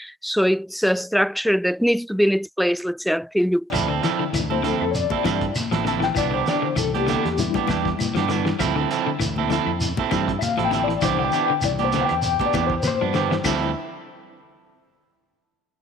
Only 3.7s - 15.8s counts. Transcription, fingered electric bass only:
X:1
M:4/4
L:1/16
Q:"Swing 16ths" 1/4=99
K:Ddor
V:1 name="Fingered electric bass" clef=bass
D,,2 z2 D,,3 F,,2 z G,,2 z A,,,3 | C,,2 z2 C,,3 E,,2 z E,,2 z G,,3 | D,,2 z2 D,,3 F,,2 z G,,2 z A,,,3 | C,,2 z2 C,,3 E,,2 z E,,2 z G,,3 |
D,,2 z12 z2 |]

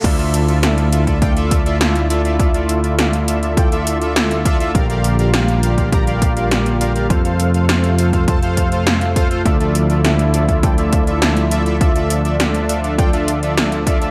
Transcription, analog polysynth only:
X:1
M:4/4
L:1/16
Q:1/4=102
K:Dm
V:1 name="Analog polysynth"
[FAde] [FAde]2 [FAde] [FAde]2 [FAde] [FAde] [FAdg] [FAde]2 [FAde] [FAde]2 [FAde] [FAde] | [FAde] [FAde]2 [FAde] [FAde]2 [FAde] [FAde] [FAdg] [FAde]2 [FAde] [FAde]2 [FAde] [FAde] | [GBdf] [GBdf]2 [GBdf] [GBdf]2 [GBdf] [GBdf] [GBdb] [GBdf]2 [GBdf] [GBdf]2 [GBdf] [GBdf] | [FAcf] [FAcf]2 [FAcf] [FAcf]2 [FAcf] [FAcf] [FAca] [FAcf]2 [FAcf] [FAcf]2 [FAcf] [FAcf] |
[FAde] [FAde]2 [FAde] [FAde]2 [FAde] [FAde] [FAdg] [FAde]2 [FAde] [FAde]2 [FAde] [FAde] | [FAde] [FAde]2 [FAde] [FAde]2 [FAde] [FAde] [FAdg] [FAde]2 [FAde] [FAde]2 [FAde] [FAde] |]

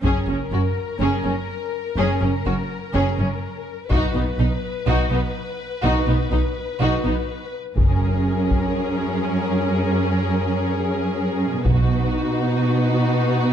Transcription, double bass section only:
X:1
M:4/4
L:1/8
Q:1/4=124
K:F#
V:1 name="Double bass section" clef=bass
F,,, F,,, F,,, z F,,, F,,, z2 | F,,, F,,, F,,, z F,,, F,,, z2 | B,,, B,,, B,,, z B,,, B,,, z2 | B,,, B,,, B,,, z B,,, B,,, z2 |
F,,,2 z6 | z8 | B,,,2 z6 |]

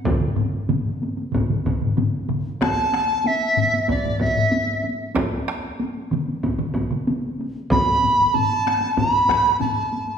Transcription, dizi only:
X:1
M:4/4
L:1/8
Q:1/4=94
K:none
V:1 name="Dizi"
z8 | a2 e2 d e2 z | z8 | b2 a2 b2 a2 |]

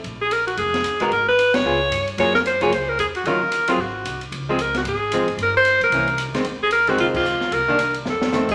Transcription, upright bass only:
X:1
M:4/4
L:1/8
Q:"Swing" 1/4=225
K:Bbm
V:1 name="Upright bass" clef=bass
B,,,4 F,,,2 E,,2 | A,,,4 D,,2 =G,,2 | G,,4 D,,2 =E,,2 | E,,4 A,,,2 C,,2 |
D,,4 A,,,3 A,,, | =G,,,3 B,,, C,,3 z | F,,4 C,,3 z | C,,4 F,,4 |]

